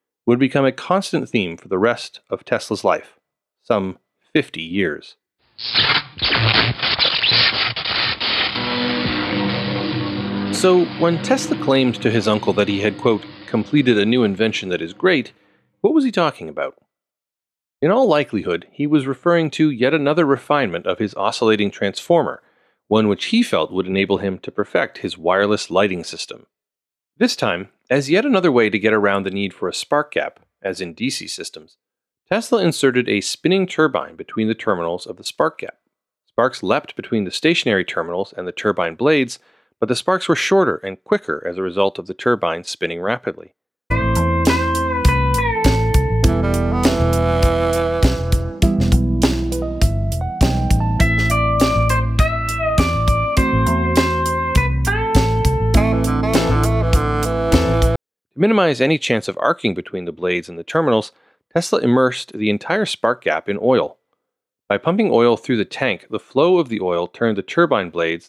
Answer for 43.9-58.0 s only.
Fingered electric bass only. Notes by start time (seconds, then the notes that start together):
Already playing: A1
44.02 A1
44.16 E2
45.05 C2
45.34 A1
45.64 A1
45.94 C2
46.10 A1
46.24 E1
46.99 E1
48.03 B1
48.18 E1
48.78 E1
48.92 B1
49.81 G1
50.11 E1
50.41 B1
50.70 A1
51.00 A1
51.75 A1
52.78 E2
52.94 A1
53.53 A1
53.66 E2
54.55 C2
54.85 A1
55.15 A1
55.44 C2
55.60 A1
56.48 A1
57.52 E2
57.67 A1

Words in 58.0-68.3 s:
To minimize any chance of arcing between the blades and the terminals, Tesla immersed the entire spark gap in oil. By pumping oil through the tank, the flow of the oil turned the turbine blades